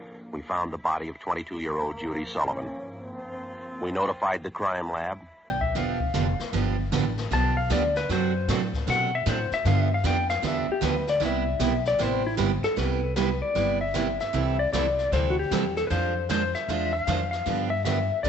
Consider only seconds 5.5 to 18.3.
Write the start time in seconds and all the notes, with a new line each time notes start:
Already playing: B1 G5
5.61 E5, kick
5.75 E1 D3 F3 B3 D4 G4 F5, brush sweep, kick, snare
6.00 kick
6.14 F1 D3 F3 B3 D4 G4, kick, snare, hi-hat pedal
6.40 muted upright bass stroke, snare
6.53 G1 D3 F3 B3 D4 G4, brush sweep, kick, snare
6.92 A1 D3 F3 B3 D4 G4, kick, snare, hi-hat pedal
7.17 snare
7.31 B1 D3 F3 B3 D4 G4 A5, brush sweep, kick, snare
7.57 F5
7.70 D2 D3 F3 B3 D4 G4 D5, kick, snare, hi-hat pedal
7.96 B4, snare
8.09 F#2 C3 F#3 A3 D4 F#4 C5, brush sweep, kick, snare
8.48 A2 C3 F#3 A3 D4 F#4, kick, snare, hi-hat pedal
8.74 kick, snare
8.87 B2 C3 F#3 A3 D4 F#4 F#5, brush sweep, kick, snare
9.15 E5
9.26 A2 C3 F#3 A3 D4 F#4 C5, kick, snare, hi-hat pedal
9.51 E5, muted upright bass stroke, snare
9.65 G2 D3 F3 B3 D4 G4 F5, brush sweep, kick, snare
9.81 E5
9.94 F5
10.04 F2 D3 F3 B3 D4 G4 G5, kick, snare, hi-hat pedal
10.29 F5, snare
10.42 E2 D3 F3 B3 D4 G4, brush sweep, kick, snare
10.47 E5
10.68 G4, muted upright bass stroke
10.81 D2 D3 F3 B3 D4 G4, kick, snare, hi-hat pedal
10.85 B4
11.07 D5, snare
11.20 C2 C3 G3 B3 E4 G4, brush sweep, kick, snare
11.25 E5
11.59 B1 C3 G3 B3 E4 G4, kick, snare, hi-hat pedal
11.85 D5, snare
11.99 A1 C3 G3 B3 E4 G4 C5, brush sweep, kick, snare
12.26 E4
12.37 G1 C3 G3 B3 E4 G4, kick, snare, hi-hat pedal
12.63 A4, muted upright bass stroke, snare
12.76 C2 C3 G3 B3 E4 G4 B4, brush sweep, kick, snare
13.16 C3 G3 B3 E4 G4 B4, kick, snare, hi-hat pedal
13.42 D5
13.55 G1 C3 G3 B3 E4 G4, brush sweep, kick, snare
13.81 E5
13.94 C3 G3 B3 E4 G4, kick, snare, hi-hat pedal
14.20 E5, snare
14.33 C2 C3 E3 G3 C4 E4 A4, brush sweep, kick, snare
14.59 D5
14.73 C2 C3 E3 G3 C4 E4 A4 D5, kick, snare, hi-hat pedal
14.99 snare
15.12 D2 C3 E3 G3 C4 E4 A4 C5, brush sweep, kick, snare
15.30 F#4
15.39 G4
15.51 E2 C3 E3 G3 C4 E4 A4, kick, snare, hi-hat pedal
15.76 A4, snare
15.87 F2 F3 G#3 D4 B4 C5, brush sweep, kick, snare
15.91 F4 C5
16.29 F3 G#3 D4 F4 C5, kick, snare, hi-hat pedal
16.54 E5, snare
16.68 E2 F3 G#3 D4 F4 C5, brush sweep, kick, snare
16.93 E5
17.04 F2 F5, kick, snare, hi-hat pedal
17.08 F3 G#3 D4 F4 C5
17.31 F5, snare
17.46 G2 D3 F3 B3 D4 G4, brush sweep, kick, snare
17.70 E5
17.85 D3 F3 B3 D4 G4 E5, kick, snare, hi-hat pedal
18.23 D2 D3 F3 B3 D4 D5, brush sweep, kick, snare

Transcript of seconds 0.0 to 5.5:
we found the body of 22-year-old Judy Sullivan. We notified the crime lab,